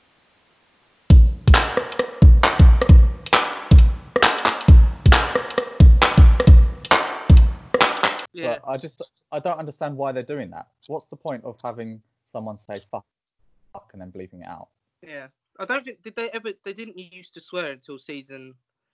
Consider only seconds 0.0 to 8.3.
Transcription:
0, 0, Header, 1, 2, 480
1, 0, Start_track
1, 0, Tempo, 447761
1, 1181, Time_signature, 4, 2, 24, 8
1, 8850, End_track
2, 0, Start_track
2, 0, Title_t, "Drums"
2, 1180, Note_on_c, 9, 36, 103
2, 1180, Note_on_c, 9, 42, 60
2, 1287, Note_off_c, 9, 36, 0
2, 1287, Note_off_c, 9, 42, 0
2, 1581, Note_on_c, 9, 36, 57
2, 1582, Note_on_c, 9, 42, 62
2, 1659, Note_on_c, 9, 39, 113
2, 1688, Note_off_c, 9, 36, 0
2, 1689, Note_off_c, 9, 42, 0
2, 1766, Note_off_c, 9, 39, 0
2, 1820, Note_on_c, 9, 42, 33
2, 1899, Note_on_c, 9, 37, 48
2, 1928, Note_off_c, 9, 42, 0
2, 2007, Note_off_c, 9, 37, 0
2, 2059, Note_on_c, 9, 42, 57
2, 2137, Note_off_c, 9, 42, 0
2, 2137, Note_on_c, 9, 37, 52
2, 2137, Note_on_c, 9, 42, 60
2, 2245, Note_off_c, 9, 37, 0
2, 2245, Note_off_c, 9, 42, 0
2, 2380, Note_on_c, 9, 36, 101
2, 2488, Note_off_c, 9, 36, 0
2, 2618, Note_on_c, 9, 39, 97
2, 2725, Note_off_c, 9, 39, 0
2, 2779, Note_on_c, 9, 42, 49
2, 2781, Note_on_c, 9, 36, 96
2, 2886, Note_off_c, 9, 42, 0
2, 2889, Note_off_c, 9, 36, 0
2, 3018, Note_on_c, 9, 37, 53
2, 3018, Note_on_c, 9, 42, 60
2, 3098, Note_off_c, 9, 42, 0
2, 3098, Note_on_c, 9, 42, 57
2, 3101, Note_on_c, 9, 36, 115
2, 3125, Note_off_c, 9, 37, 0
2, 3205, Note_off_c, 9, 42, 0
2, 3208, Note_off_c, 9, 36, 0
2, 3499, Note_on_c, 9, 42, 62
2, 3579, Note_on_c, 9, 39, 114
2, 3606, Note_off_c, 9, 42, 0
2, 3686, Note_off_c, 9, 39, 0
2, 3739, Note_on_c, 9, 42, 33
2, 3846, Note_off_c, 9, 42, 0
2, 3979, Note_on_c, 9, 42, 55
2, 3981, Note_on_c, 9, 36, 103
2, 4058, Note_off_c, 9, 42, 0
2, 4058, Note_on_c, 9, 42, 61
2, 4088, Note_off_c, 9, 36, 0
2, 4165, Note_off_c, 9, 42, 0
2, 4460, Note_on_c, 9, 37, 51
2, 4539, Note_on_c, 9, 39, 104
2, 4567, Note_off_c, 9, 37, 0
2, 4647, Note_off_c, 9, 39, 0
2, 4701, Note_on_c, 9, 42, 49
2, 4779, Note_on_c, 9, 39, 55
2, 4808, Note_off_c, 9, 42, 0
2, 4887, Note_off_c, 9, 39, 0
2, 4941, Note_on_c, 9, 42, 57
2, 5020, Note_on_c, 9, 36, 120
2, 5021, Note_off_c, 9, 42, 0
2, 5021, Note_on_c, 9, 42, 59
2, 5128, Note_off_c, 9, 36, 0
2, 5128, Note_off_c, 9, 42, 0
2, 5421, Note_on_c, 9, 36, 60
2, 5421, Note_on_c, 9, 42, 61
2, 5500, Note_on_c, 9, 39, 112
2, 5528, Note_off_c, 9, 36, 0
2, 5528, Note_off_c, 9, 42, 0
2, 5607, Note_off_c, 9, 39, 0
2, 5661, Note_on_c, 9, 42, 32
2, 5740, Note_on_c, 9, 37, 52
2, 5768, Note_off_c, 9, 42, 0
2, 5847, Note_off_c, 9, 37, 0
2, 5901, Note_on_c, 9, 42, 54
2, 5980, Note_off_c, 9, 42, 0
2, 5980, Note_on_c, 9, 37, 52
2, 5980, Note_on_c, 9, 42, 61
2, 6087, Note_off_c, 9, 37, 0
2, 6087, Note_off_c, 9, 42, 0
2, 6220, Note_on_c, 9, 36, 105
2, 6327, Note_off_c, 9, 36, 0
2, 6461, Note_on_c, 9, 39, 107
2, 6568, Note_off_c, 9, 39, 0
2, 6620, Note_on_c, 9, 42, 45
2, 6621, Note_on_c, 9, 36, 103
2, 6728, Note_off_c, 9, 36, 0
2, 6728, Note_off_c, 9, 42, 0
2, 6860, Note_on_c, 9, 37, 51
2, 6860, Note_on_c, 9, 42, 58
2, 6939, Note_off_c, 9, 42, 0
2, 6939, Note_on_c, 9, 42, 60
2, 6940, Note_on_c, 9, 36, 113
2, 6967, Note_off_c, 9, 37, 0
2, 7046, Note_off_c, 9, 42, 0
2, 7047, Note_off_c, 9, 36, 0
2, 7341, Note_on_c, 9, 42, 61
2, 7419, Note_on_c, 9, 39, 118
2, 7448, Note_off_c, 9, 42, 0
2, 7526, Note_off_c, 9, 39, 0
2, 7581, Note_on_c, 9, 42, 32
2, 7688, Note_off_c, 9, 42, 0
2, 7820, Note_on_c, 9, 42, 57
2, 7822, Note_on_c, 9, 36, 103
2, 7900, Note_off_c, 9, 42, 0
2, 7900, Note_on_c, 9, 42, 60
2, 7929, Note_off_c, 9, 36, 0
2, 8008, Note_off_c, 9, 42, 0
2, 8302, Note_on_c, 9, 37, 50
2, 8379, Note_on_c, 9, 39, 108
2, 8409, Note_off_c, 9, 37, 0
2, 8486, Note_off_c, 9, 39, 0
2, 8543, Note_on_c, 9, 42, 46
2, 8621, Note_on_c, 9, 39, 58
2, 8650, Note_off_c, 9, 42, 0
2, 8728, Note_off_c, 9, 39, 0
2, 8782, Note_on_c, 9, 42, 59
2, 8850, Note_off_c, 9, 42, 0
2, 8850, End_track
0, 0, End_of_file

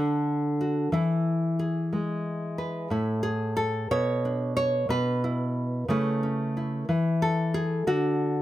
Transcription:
0, 0, Header, 1, 2, 480
1, 0, Start_track
1, 0, Key_signature, 3, "major"
1, 0, Tempo, 660793
1, 675, Time_signature, 6, 3, 24, 8
1, 6110, End_track
2, 0, Start_track
2, 0, Title_t, "Nylon-string guitar"
2, 0, Program_c, 0, 24
2, 0, Note_on_c, 0, 50, 63
2, 0, Note_on_c, 0, 62, 58
2, 0, Note_on_c, 0, 69, 62
2, 441, Note_on_c, 0, 66, 48
2, 649, Note_off_c, 0, 62, 0
2, 649, Note_off_c, 0, 66, 0
2, 666, Note_off_c, 0, 50, 0
2, 669, Note_on_c, 0, 52, 67
2, 679, Note_on_c, 0, 64, 55
2, 1158, Note_on_c, 0, 68, 53
2, 1397, Note_off_c, 0, 69, 0
2, 1399, Note_on_c, 0, 56, 55
2, 1876, Note_on_c, 0, 71, 49
2, 2084, Note_off_c, 0, 52, 0
2, 2087, Note_off_c, 0, 71, 0
2, 2088, Note_off_c, 0, 68, 0
2, 2089, Note_off_c, 0, 56, 0
2, 2089, Note_off_c, 0, 64, 0
2, 2109, Note_on_c, 0, 45, 60
2, 2116, Note_on_c, 0, 64, 45
2, 2342, Note_off_c, 0, 64, 0
2, 2345, Note_on_c, 0, 68, 76
2, 2590, Note_on_c, 0, 69, 81
2, 2831, Note_off_c, 0, 68, 0
2, 2833, Note_off_c, 0, 45, 0
2, 2833, Note_off_c, 0, 69, 0
2, 2839, Note_on_c, 0, 47, 69
2, 2841, Note_on_c, 0, 73, 93
2, 3087, Note_on_c, 0, 62, 43
2, 3308, Note_off_c, 0, 73, 0
2, 3317, Note_on_c, 0, 73, 84
2, 3529, Note_off_c, 0, 47, 0
2, 3533, Note_off_c, 0, 62, 0
2, 3551, Note_on_c, 0, 47, 61
2, 3557, Note_off_c, 0, 73, 0
2, 3562, Note_on_c, 0, 71, 85
2, 3806, Note_on_c, 0, 64, 45
2, 4245, Note_off_c, 0, 47, 0
2, 4253, Note_off_c, 0, 64, 0
2, 4274, Note_on_c, 0, 49, 73
2, 4285, Note_on_c, 0, 57, 50
2, 4288, Note_on_c, 0, 64, 44
2, 4289, Note_on_c, 0, 61, 48
2, 4517, Note_off_c, 0, 61, 0
2, 4526, Note_on_c, 0, 61, 44
2, 4762, Note_off_c, 0, 64, 0
2, 4771, Note_on_c, 0, 64, 43
2, 4967, Note_off_c, 0, 49, 0
2, 4972, Note_off_c, 0, 57, 0
2, 4972, Note_off_c, 0, 61, 0
2, 4999, Note_off_c, 0, 71, 0
2, 5003, Note_on_c, 0, 52, 67
2, 5246, Note_on_c, 0, 69, 76
2, 5476, Note_off_c, 0, 64, 0
2, 5479, Note_on_c, 0, 68, 79
2, 5691, Note_off_c, 0, 52, 0
2, 5716, Note_on_c, 0, 50, 69
2, 5717, Note_off_c, 0, 68, 0
2, 5720, Note_on_c, 0, 66, 85
2, 5721, Note_off_c, 0, 69, 0
2, 6110, Note_off_c, 0, 50, 0
2, 6110, Note_off_c, 0, 66, 0
2, 6110, End_track
0, 0, End_of_file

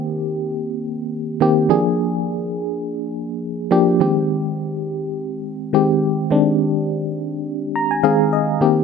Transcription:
0, 0, Header, 1, 2, 480
1, 0, Start_track
1, 0, Tempo, 576923
1, 1412, Time_signature, 4, 2, 24, 8
1, 7353, End_track
2, 0, Start_track
2, 0, Title_t, "FM electric piano"
2, 0, Program_c, 0, 5
2, 0, Control_c, 0, 64, 127
2, 0, Note_on_c, 0, 51, 86
2, 0, Note_on_c, 0, 58, 80
2, 0, Note_on_c, 0, 60, 75
2, 0, Note_on_c, 0, 67, 91
2, 258, Note_off_c, 0, 51, 0
2, 260, Note_off_c, 0, 58, 0
2, 261, Note_off_c, 0, 60, 0
2, 265, Note_off_c, 0, 67, 0
2, 1169, Note_on_c, 0, 51, 84
2, 1174, Note_on_c, 0, 58, 80
2, 1178, Note_on_c, 0, 60, 74
2, 1181, Note_on_c, 0, 67, 95
2, 1366, Note_off_c, 0, 51, 0
2, 1369, Note_off_c, 0, 58, 0
2, 1371, Note_off_c, 0, 60, 0
2, 1372, Note_off_c, 0, 67, 0
2, 1407, Note_on_c, 0, 53, 78
2, 1412, Note_on_c, 0, 58, 74
2, 1414, Note_on_c, 0, 62, 76
2, 1417, Note_on_c, 0, 68, 93
2, 1423, Control_c, 0, 64, 0
2, 1564, Control_c, 0, 64, 127
2, 2177, Note_off_c, 0, 53, 0
2, 2179, Note_off_c, 0, 58, 0
2, 2181, Note_off_c, 0, 62, 0
2, 2182, Note_off_c, 0, 68, 0
2, 3086, Note_on_c, 0, 53, 87
2, 3086, Note_on_c, 0, 58, 75
2, 3092, Note_on_c, 0, 62, 79
2, 3094, Note_on_c, 0, 67, 93
2, 3285, Note_off_c, 0, 53, 0
2, 3285, Note_off_c, 0, 58, 0
2, 3288, Note_off_c, 0, 62, 0
2, 3289, Note_off_c, 0, 67, 0
2, 3329, Note_on_c, 0, 51, 81
2, 3331, Note_on_c, 0, 56, 67
2, 3335, Note_on_c, 0, 60, 71
2, 3338, Note_on_c, 0, 67, 85
2, 3344, Control_c, 0, 64, 0
2, 3465, Control_c, 0, 64, 127
2, 4098, Note_off_c, 0, 51, 0
2, 4099, Note_off_c, 0, 56, 0
2, 4101, Note_off_c, 0, 60, 0
2, 4103, Note_off_c, 0, 67, 0
2, 4767, Note_on_c, 0, 51, 77
2, 4772, Note_on_c, 0, 56, 74
2, 4776, Note_on_c, 0, 60, 70
2, 4781, Note_on_c, 0, 67, 86
2, 5161, Note_off_c, 0, 51, 0
2, 5163, Note_off_c, 0, 56, 0
2, 5165, Note_off_c, 0, 60, 0
2, 5168, Note_off_c, 0, 67, 0
2, 5246, Note_on_c, 0, 51, 77
2, 5251, Note_on_c, 0, 56, 73
2, 5252, Note_on_c, 0, 60, 73
2, 5257, Note_on_c, 0, 62, 86
2, 6017, Note_off_c, 0, 51, 0
2, 6019, Note_off_c, 0, 56, 0
2, 6020, Note_off_c, 0, 60, 0
2, 6022, Note_off_c, 0, 62, 0
2, 6452, Note_on_c, 0, 82, 72
2, 6575, Note_off_c, 0, 82, 0
2, 6580, Note_on_c, 0, 80, 64
2, 6682, Note_off_c, 0, 80, 0
2, 6682, Note_on_c, 0, 51, 79
2, 6684, Note_on_c, 0, 77, 70
2, 6685, Note_on_c, 0, 56, 75
2, 6687, Note_on_c, 0, 60, 75
2, 6692, Note_on_c, 0, 68, 88
2, 6911, Note_off_c, 0, 77, 0
2, 6929, Note_on_c, 0, 75, 69
2, 7079, Note_off_c, 0, 51, 0
2, 7080, Note_off_c, 0, 56, 0
2, 7081, Note_off_c, 0, 60, 0
2, 7083, Note_off_c, 0, 68, 0
2, 7153, Note_off_c, 0, 75, 0
2, 7160, Note_on_c, 0, 51, 80
2, 7165, Note_on_c, 0, 58, 74
2, 7166, Note_on_c, 0, 60, 72
2, 7171, Note_on_c, 0, 67, 87
2, 7184, Control_c, 0, 64, 0
2, 7322, Control_c, 0, 64, 127
2, 7353, Note_off_c, 0, 51, 0
2, 7353, Note_off_c, 0, 58, 0
2, 7353, Note_off_c, 0, 60, 0
2, 7353, Note_off_c, 0, 67, 0
2, 7353, End_track
0, 0, End_of_file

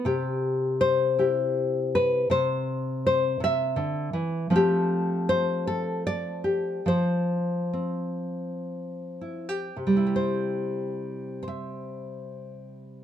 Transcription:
0, 0, Header, 1, 2, 480
1, 0, Start_track
1, 0, Key_signature, 0, "major"
1, 0, Tempo, 743494
1, 34, Time_signature, 6, 3, 24, 8
1, 3394, Tempo, 792602
1, 4354, Tempo, 879765
1, 4834, Tempo, 972447
1, 5314, Tempo, 1067616
1, 5794, Tempo, 1113173
1, 7204, End_track
2, 0, Start_track
2, 0, Title_t, "Nylon-string guitar"
2, 0, Program_c, 0, 24
2, 32, Note_on_c, 0, 48, 57
2, 38, Note_on_c, 0, 67, 75
2, 522, Note_on_c, 0, 72, 84
2, 761, Note_off_c, 0, 67, 0
2, 766, Note_on_c, 0, 64, 40
2, 770, Note_on_c, 0, 67, 41
2, 1245, Note_off_c, 0, 72, 0
2, 1260, Note_on_c, 0, 71, 81
2, 1453, Note_off_c, 0, 48, 0
2, 1458, Note_off_c, 0, 64, 0
2, 1484, Note_on_c, 0, 48, 55
2, 1490, Note_off_c, 0, 71, 0
2, 1492, Note_on_c, 0, 72, 91
2, 1966, Note_off_c, 0, 72, 0
2, 1979, Note_on_c, 0, 72, 79
2, 2189, Note_off_c, 0, 48, 0
2, 2196, Note_on_c, 0, 48, 54
2, 2208, Note_off_c, 0, 72, 0
2, 2220, Note_on_c, 0, 76, 97
2, 2429, Note_on_c, 0, 50, 60
2, 2435, Note_off_c, 0, 48, 0
2, 2666, Note_off_c, 0, 50, 0
2, 2668, Note_on_c, 0, 52, 58
2, 2904, Note_off_c, 0, 52, 0
2, 2906, Note_on_c, 0, 53, 65
2, 2910, Note_on_c, 0, 60, 42
2, 2911, Note_on_c, 0, 57, 42
2, 2922, Note_off_c, 0, 76, 0
2, 2926, Note_off_c, 0, 67, 0
2, 2942, Note_on_c, 0, 67, 85
2, 3414, Note_on_c, 0, 72, 88
2, 3636, Note_off_c, 0, 72, 0
2, 3647, Note_on_c, 0, 69, 75
2, 3872, Note_off_c, 0, 69, 0
2, 3876, Note_off_c, 0, 67, 0
2, 3884, Note_on_c, 0, 74, 87
2, 4111, Note_on_c, 0, 67, 41
2, 4322, Note_off_c, 0, 53, 0
2, 4323, Note_off_c, 0, 57, 0
2, 4362, Note_on_c, 0, 53, 60
2, 4365, Note_off_c, 0, 74, 0
2, 4374, Note_on_c, 0, 72, 77
2, 4379, Note_off_c, 0, 67, 0
2, 4834, Note_off_c, 0, 60, 0
2, 4840, Note_on_c, 0, 60, 37
2, 5548, Note_on_c, 0, 64, 29
2, 5671, Note_off_c, 0, 64, 0
2, 5671, Note_on_c, 0, 67, 29
2, 5767, Note_off_c, 0, 53, 0
2, 5795, Note_off_c, 0, 67, 0
2, 5795, Note_on_c, 0, 48, 43
2, 5802, Note_off_c, 0, 72, 0
2, 5839, Note_on_c, 0, 55, 44
2, 5880, Note_off_c, 0, 60, 0
2, 5882, Note_on_c, 0, 64, 43
2, 5925, Note_on_c, 0, 67, 37
2, 5965, Note_on_c, 0, 72, 64
2, 6506, Note_off_c, 0, 72, 0
2, 6510, Note_off_c, 0, 64, 0
2, 6512, Note_on_c, 0, 72, 53
2, 6532, Note_off_c, 0, 67, 0
2, 6533, Note_on_c, 0, 76, 49
2, 7204, Note_off_c, 0, 48, 0
2, 7204, Note_off_c, 0, 55, 0
2, 7204, Note_off_c, 0, 72, 0
2, 7204, Note_off_c, 0, 76, 0
2, 7204, End_track
0, 0, End_of_file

